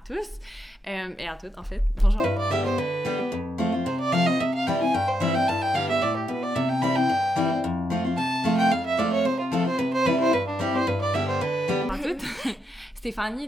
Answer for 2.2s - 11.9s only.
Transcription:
<<
  \new Staff \with { instrumentName = "Fiddle" } { \time 4/4 \key f \lydian \tempo 4 = 222 b'8 d''8 e''8 c''8 b'2 | r2 c''8 d''8 f''8 ees''8 | e''8 f''8 g''8 aes''8 g''8 c''8 e''8 g''8 | a''8 g''8 f''8 e''8 d''8 g'8 b'8 d''8 |
e''8 g''8 b''8 g''2~ g''16 r16 | r2 a''4. g''8 | f''8 e''8 d''8 des''8 c''8 f'8 a'8 c''8 | b'8 c''8 b'8 c''8 b'8 d'8 g'8 c''8 |
b'8 d''8 e''8 c''8 b'2 | }
  \new Staff \with { instrumentName = "Steel-string acoustic guitar" } { \time 4/4 \key f \lydian << { r4 <d g b g'>8 <b g'>8 r4 <d g b g'>8 <b g'>8 | r4 <f a c' f'>8 <c' f'>8 r4 <f a c' f'>8 <c' f'>8 | r4 <e g c' e'>8 <c' e'>8 r4 <e g c' e'>8 <c' e'>8 | r4 <d g b g'>8 <b g'>8 r2 |
r4 <e g c' e'>8 <c' e'>8 r4 <e g c' e'>8 <c' e'>8 | r4 <f a c' f'>8 <c' f'>8 r4 <f a c' f'>4 | r4 <f a c' f'>4 r4 <f a c' f'>8 f'8 | r4 <e g c' e'>4 r4 <e g c' e'>8 <c' e'>8 |
r4 <d g b g'>4 r4 <d g b g'>8 <b g'>8 | } \\ { g,2 d2 | f,2 c2 | c2 g,2 | g,2 a,4 b,4 |
c2 g,2 | f,2 c2 | f,2 c2 | c2 g,2 |
g,2 d2 | } >> }
>>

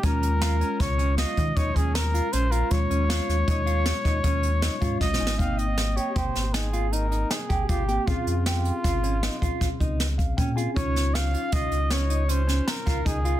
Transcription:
<<
  \new Staff \with { instrumentName = "Trumpet" } { \time 7/4 \key aes \major \tempo 4 = 157 bes'2 des''4 ees''4 des''8 aes'8 bes'4 c''8 bes'8 | des''1. ees''4 | f''8 ees''4 des''8 c''4 aes'4 bes'4 aes'4 g'4 | f'4 f'1 r2 |
des''4 f''4 ees''4 des''4 c''4 bes'4 aes'4 | }
  \new Staff \with { instrumentName = "Clean electric guitar" } { \time 7/4 \key aes \major des'4 f'8 des'4 des'8 f'4 ees'8 des'4 f'8 des'8 f'8~ | f'8 des'8 f'4 ees'8 f'4 ees'8 des'4 ees'8 f'4 ees'8 | ees'4 r8 g'8 g'4 ees'8 f'8 ees'8 ees'4 g'8 f'8 g'8 | f'4 g'4 f'8 des'8 ees'8 f'4 ees'4 r8 des'8 f'8 |
des'4 r8 f'8 f'4 des'8 ees'8 des'8 des'4 f'8 ees'8 f'8 | }
  \new Staff \with { instrumentName = "Tine electric piano" } { \time 7/4 \key aes \major << { r1. r4 | r1. ees''8 aes''8 | r1. r4 | r1 r4. f''8 g''8 aes''8 |
r1. r4 | } \\ { <aes des' f'>1.~ <aes des' f'>4 | <aes des' f'>1~ <aes des' f'>4. <aes des' f'>4. | <bes c' g''>1.~ <bes c' g''>8 <bes c' g'>8 | <c' des' aes'>1.~ <c' des' aes'>8 <c' des' aes'>8 |
<des' ees' f'>1.~ <des' ees' f'>4 | } >> }
  \new Staff \with { instrumentName = "Sub bass" } { \clef bass \time 7/4 \key aes \major ees,2 des,4. ees8 ees,8 ees,4. bes,,4 | ees,8 ees,4 ees,8 ees,4. ees,8 ees,4. aes,8 bes,,8 aes,,8 | aes,,2 aes,,8 aes,,2. aes,,8 aes,,4 | bes,,16 r16 f,4. aes,,4. bes,,16 r16 bes,,16 r16 des,4 bes,,8 bes,4 |
des,2 des,8 des,2. des,8 des,4 | }
  \new DrumStaff \with { instrumentName = "Drums" } \drummode { \time 7/4 <hh bd>8 hh8 <hh sn>8 hh8 <hh bd sn>8 hh8 <hh sn>8 <hh bd>8 <hh bd>8 <hh bd>8 <hh sn>8 hh8 hh8 hh8 | <hh bd>8 hh8 <hh sn>8 <hh sn>8 <hh bd>8 hh8 <hh sn>8 <hh bd sn>8 <hh bd>8 hh8 <hh sn>8 <hh bd>8 \tuplet 3/2 { <bd sn>8 sn8 sn8 } | <hh bd>8 hh8 <hh sn>8 hh8 <hh bd>8 <hh sn>8 <hh sn>8 hh8 hh8 hh8 <hh sn>8 <hh bd>8 <hh bd>8 hh8 | <hh bd>8 hh8 <hh sn>8 hh8 <hh bd sn>8 hh8 <hh sn>8 <hh bd>8 <hh bd sn>8 <hh bd>8 <hh sn>8 <hh bd>8 <hh bd>8 hh8 |
<hh bd>8 <hh sn>8 <hh sn>8 hh8 <hh bd>8 hh8 <hh sn>8 hh8 hh8 <hh sn>8 <hh sn>8 <hh bd sn>8 <hh bd>8 hh8 | }
>>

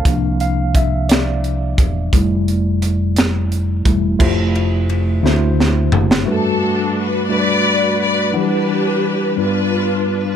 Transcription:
<<
  \new Staff \with { instrumentName = "String section" } { \time 6/8 \key f \major \tempo 4. = 58 << { r2. | r2. | r2. | \key g \major a'4 b'8 d''4 d''8 |
b'4. b'4 r8 | } \\ { r2. | r2. | r2. | <d' fis'>4. <fis' b'>4. |
<d' g'>4. <d' f'>4. | } >> }
  \new Staff \with { instrumentName = "Tine electric piano" } { \time 6/8 \key f \major f''8 f''8 e''8 d''4.~ | d''4 r2 | <a e' f' g' c''>4. <a d' e' fis' c''>4. | \key g \major <g a d' fis' b'>4. <g a d' fis' b'>4. |
<fis g d' e' b' fis''>4. <g b d' f' b'>4. | }
  \new Staff \with { instrumentName = "Tine electric piano" } { \clef bass \time 6/8 \key f \major <f bes d'>8 r2 r8 | <g a e'>4. r4 <g a e'>8 | r4. d4. | \key g \major g,4. r4. |
e4. g,4. | }
  \new Staff \with { instrumentName = "Fingered electric bass" } { \clef bass \time 6/8 \key f \major c,2~ c,8 e,,8 | f,,2~ f,,8 e,,8 | f,,4. d,4 fis,,8 | \key g \major r2. |
r2. | }
  \new DrumStaff \with { instrumentName = "Drums" } \drummode { \time 6/8 <hh bd>8 hh8 <hh bd>8 <hh sn>8 hh8 <hh bd>8 | <hh bd>8 hh8 hh8 <hh sn>8 hh8 <hh bd>8 | <cymc bd>8 cymr8 cymr8 sn8 sn8 tomfh16 sn16 | r4. r4. |
r4. r4. | }
>>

